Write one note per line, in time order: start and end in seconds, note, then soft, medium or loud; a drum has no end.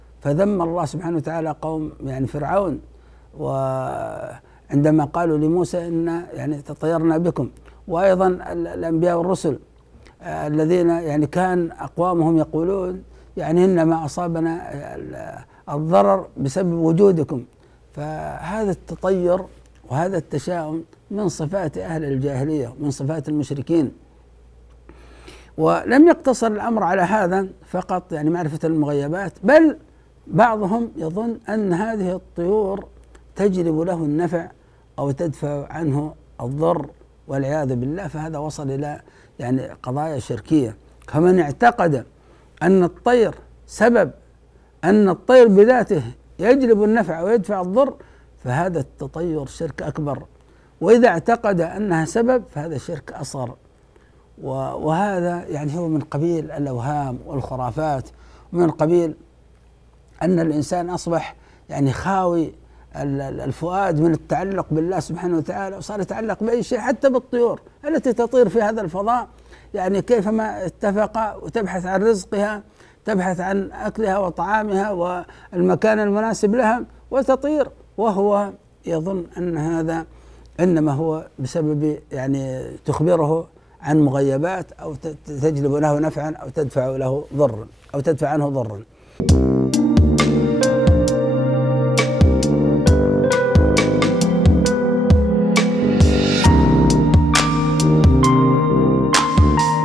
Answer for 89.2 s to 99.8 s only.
89.20 89.31 F#4 medium
89.20 89.31 G4 medium
89.29 89.65 C2 loud
89.29 92.84 C3 medium
89.29 92.84 C4 medium
89.29 92.84 A#4 medium
89.29 92.84 D5 medium
89.29 kick loud
89.29 closed hi-hat medium
89.73 90.35 A#3 medium
89.73 90.35 D4 medium
89.73 90.34 D#4 medium
89.73 closed hi-hat medium
89.97 90.50 D2 medium
89.97 kick medium
90.18 cross-stick loud
90.18 closed hi-hat medium
90.61 90.74 A#1 soft
90.61 92.37 C5 loud
90.61 closed hi-hat medium
90.87 91.04 A#1 medium
90.87 kick medium
91.08 closed hi-hat medium
91.98 cross-stick medium
91.98 closed hi-hat medium
92.21 92.38 C2 medium
92.21 kick medium
92.43 92.79 D2 medium
92.43 closed hi-hat medium
92.86 93.23 G1 loud
92.86 96.42 F3 medium
92.86 96.42 G#3 medium
92.86 96.42 B3 medium
92.86 94.65 G4 medium
92.86 93.26 B4 loud
92.86 kick loud
92.86 closed hi-hat medium
93.24 93.31 C5 medium
93.31 94.64 B4 loud
93.31 cross-stick medium
93.31 closed hi-hat medium
93.55 94.08 G#1 loud
93.55 kick medium
93.77 cross-stick loud
93.77 closed hi-hat medium
94.02 cross-stick medium
94.21 94.32 F1 soft
94.21 96.41 F3 medium
94.21 96.42 G#3 soft
94.21 96.42 B3 medium
94.21 closed hi-hat medium
94.46 94.62 F1 medium
94.46 kick medium
94.65 96.44 G#4 medium
94.65 95.96 B4 loud
94.65 closed hi-hat medium
94.65 reverse cymbal medium
95.10 kick medium
95.56 cross-stick loud
95.56 closed hi-hat medium
95.81 95.97 G1 medium
96.00 96.37 G1 loud
96.00 kick medium
96.00 open hi-hat medium
96.44 97.01 C2 loud
96.44 97.06 D#3 medium
96.44 99.85 D#3 medium
96.44 97.07 A#3 medium
96.44 99.85 C4 medium
96.44 99.85 D4 medium
96.44 97.07 D4 medium
96.44 99.85 A#4 medium
96.44 97.37 A#5 loud
96.44 kick loud
96.44 closed hi-hat medium
96.44 impact medium
96.90 closed hi-hat medium
97.14 kick medium
97.34 98.27 D6 loud
97.34 clap loud
97.34 closed hi-hat medium
97.80 98.00 D#2 medium
97.80 closed hi-hat medium
98.04 98.57 C3 medium
98.04 kick loud
98.23 99.12 C6 loud
98.23 closed hi-hat medium
98.70 99.06 C2 loud
99.13 99.24 D2 soft
99.13 99.60 C6 loud
99.13 clap loud
99.13 closed hi-hat medium
99.38 99.55 D2 medium
99.38 kick medium
99.57 99.85 A#5 medium
99.57 open hi-hat medium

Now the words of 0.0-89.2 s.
فذم الله سبحانه وتعالى قوم يعني فرعون. وعندما قالوا لموسى إن يعني تطيرنا بكم. وأيضا الأنبياء والرسل آه، الذين يعني كان أقوامهم يقولون يعني إنما أصابنا الضرر بسبب وجودكم. فهذا التطير وهذا التشاؤم من صفات أهل الجاهلية من صفات المشركين. ولم يقتصر الأمر على هذا فقط يعني معرفة المغيبات بل بعضهم يظن أن هذه الطيور تجلب له النفع أو تدفع عنه الضر والعياذ بالله. فهذا وصل إلى يعني قضايا شركية. فمن اعتقد أن الطير سبب أن الطير بذاته يجلب النفع ويدفع الضر فهذا التطير شرك أكبر. وإذا اعتقد أنها سبب فهذا شرك أصغر. وهذا يعني هو من قبيل الأوهام والخرافات ومن قبيل أن الإنسان أصبح يعني خاوي الفؤاد من التعلق بالله سبحانه وتعالى وصار يتعلق بأي شيء حتى بالطيور التي تطير في هذا الفضاء. يعني كيفما اتفق وتبحث عن رزقها تبحث عن أكلها وطعامها والمكان المناسب لها وتطير وهو يظن أن هذا إنما هو بسبب يعني تخبره عن مغيبات أو تجلب له نفعا أو تدفع له ضرا أو تدفع عنه ضرا.